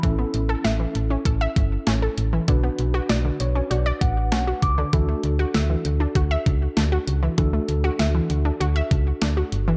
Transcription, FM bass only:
\new Staff \with { instrumentName = "FM bass" } { \clef bass \time 4/4 \key d \major \tempo 4 = 98 a,,8 a,,8 a,,8 a,,8 a,,8 g,,8 a,,8 a,,8 | b,,8 b,,8 b,,8 b,,8 b,,8 a,,8 b,,8 cis,8 | d,8 d,8 d,8 d,8 d,8 cis,8 d,8 cis,8 | d,8 d,8 d,8 d,8 d,8 cis,8 d,8 g,,8 | }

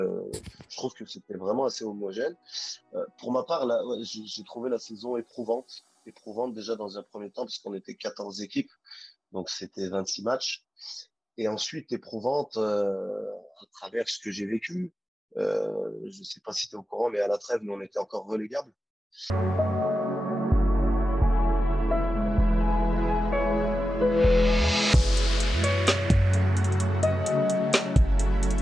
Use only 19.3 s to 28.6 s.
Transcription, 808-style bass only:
\new Staff \with { instrumentName = "808-style bass" } { \clef bass \time 4/4 \key fis \dorian \tempo 4 = 129 fis,4 r4. fis,,4. | e,,2~ e,,8 e,,4.~ | e,,2~ e,,8 e,,8. e,16 r8 | fis,,4~ fis,,16 fis,4~ fis,16 fis,4.~ |
fis,4 r4. fis,,4. | }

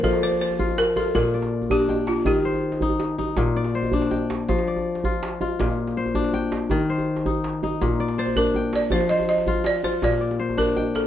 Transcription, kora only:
<<
  \new Staff \with { instrumentName = "Kora" } { \time 12/8 \key bes \major \tempo 4. = 108 r8 d''4. r8 f'4 d''4. g''4~ | g''8 c''4. r8 ees'4 d''8 c''4 g''4~ | g''8 d''4. r8 f'4 r8 c''4 g''4~ | g''8 c''4. r8 ees'4 d''8 c''4 g''4~ |
g''8 c''4. r8 f'4 d''8 c''4 g''4 | }
  \new Staff \with { instrumentName = "Kora" } { \time 12/8 \key bes \major f4 r8 f'4 r8 bes,4 r8 d'4 r8 | ees4 r8 ees'4 r8 bes,4 r8 d'4 r8 | f4 r8 f'4 r8 bes,4 r8 d'4 r8 | ees4 r8 ees'4 r8 bes,4 r8 d'4 r8 |
f4 r8 f'4 r8 bes,4 r8 d'4 r8 | }
>>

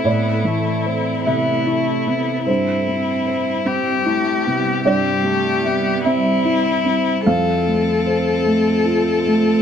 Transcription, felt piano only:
\new Staff \with { instrumentName = "Felt piano" } { \time 6/8 \key c \major \tempo 4. = 50 << { d''4. e''4. | c''2. | d''4. e''4. | f''2. | } \\ { <a, c'>8 e8 c''8 c8 e'8 c8 | g,8 c'8 c''8 c'8 e'8 c8 | g,8 g8 e''8 c'8 e'8 c'8 | f,8 a8 c''8 a8 f'8 a8 | } >> }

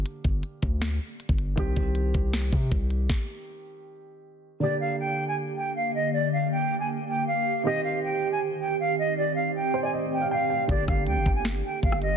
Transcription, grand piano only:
<<
  \new Staff \with { instrumentName = "Grand piano" } { \time 4/4 \key g \minor \tempo 4 = 158 r1 | r1 | r1 | r1 |
r1 | r1 | r4. c''16 d''16 ees''8. f''16 g''8 g''8 | r1 | }
  \new Staff \with { instrumentName = "Grand piano" } { \time 4/4 \key g \minor <d bes g'>1 | <ees c' g'>1~ | <ees c' g'>1 | <d bes g'>1~ |
<d bes g'>1 | <ees c' g'>1~ | <ees c' g'>1 | <d bes g'>1 | }
>>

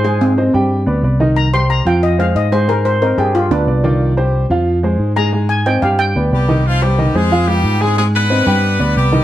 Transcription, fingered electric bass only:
\new Staff \with { instrumentName = "Fingered electric bass" } { \clef bass \time 4/4 \key c \minor \tempo 4 = 182 aes,4. g,4 d,8 c,4~ | c,4. f,4. aes,4~ | aes,4. g,4 d,8 c,4~ | c,4. f,4. aes,4~ |
aes,4. g,4 d,8 c,4~ | c,4. f,4. aes,4~ | aes,4. g,4 d,8 c,4 | }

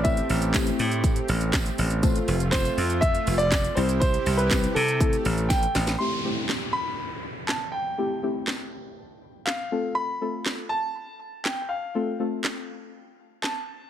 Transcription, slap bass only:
\new Staff \with { instrumentName = "Slap bass" } { \clef bass \time 4/4 \key a \minor \tempo 4 = 121 a,,8 a,,4 a,4 a,,4 a,,8~ | a,,8 f,,4 f,4 f,,4 c,8~ | c,8 c,4 c4 a,,4 a,,8 | r1 |
r1 | r1 | r1 | }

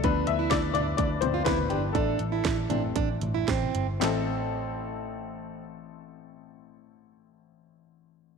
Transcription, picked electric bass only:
\new Staff \with { instrumentName = "Picked electric bass" } { \clef bass \time 4/4 \key a \minor \tempo 4 = 109 d,8 d,8 d,8 d,8 d,8 d,8 d,8 g,,8 | a,,8 a,,8 a,,8 a,,8 a,,8 a,,8 a,,8 g,,8 | a,,1~ | a,,1 | }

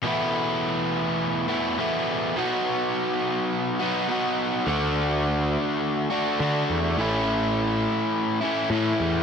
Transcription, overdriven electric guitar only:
\new Staff \with { instrumentName = "Overdriven electric guitar" } { \time 4/4 \key e \mixolydian \tempo 4 = 104 <e, b, e a b e'>2~ <e, b, e a b e'>8 <e, b, e a b e'>8 <e, b, e a b e'>4 | <b, fis b dis' fis'>2~ <b, fis b dis' fis'>8 <b, fis b dis' fis'>8 <b, fis b dis' fis'>4 | <d a d' fis'>2~ <d a d' fis'>8 <d a d' fis'>8 <d a d' fis'>4 | <a, e a cis' e'>2~ <a, e a cis' e'>8 <a, e a cis' e'>8 <a, e a cis' e'>4 | }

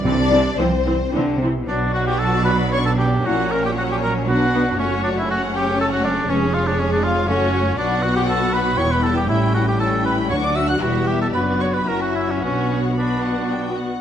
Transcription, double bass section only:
\new Staff \with { instrumentName = "Double bass section" } { \clef bass \time 3/4 \key c \major \tempo 4 = 116 c,4 c,4 c,4 | \key b \minor b,,2. | ais,,2 b,,4 | fis,,2. |
eis,,2 fis,,4 | b,,2 e,,4 | a,,2 d,4 | e,,4 fis,,4 fis,,4 |
b,,2~ b,,8 r8 | }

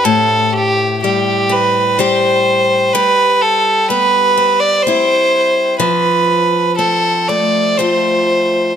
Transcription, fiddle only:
\new Staff \with { instrumentName = "Fiddle" } { \time 3/4 \key f \lydian \tempo 4 = 62 a'8 g'8 g'8 b'8 c''4 | b'8 a'8 b'8. d''16 c''4 | b'4 a'8 d''8 c''4 | }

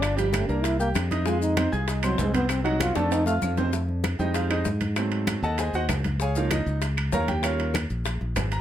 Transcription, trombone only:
\new Staff \with { instrumentName = "Trombone" } { \time 4/4 \key f \phrygian \tempo 4 = 194 d'8 f8 a8 d'8 e'8 bes8 r4 | f'8 ees'4 r4 ges8 aes8 ces'8 | c'8 ees'8 f'8 d'8 ees'8 a8 r4 | \key f \minor r1 |
r1 | r1 | r1 | }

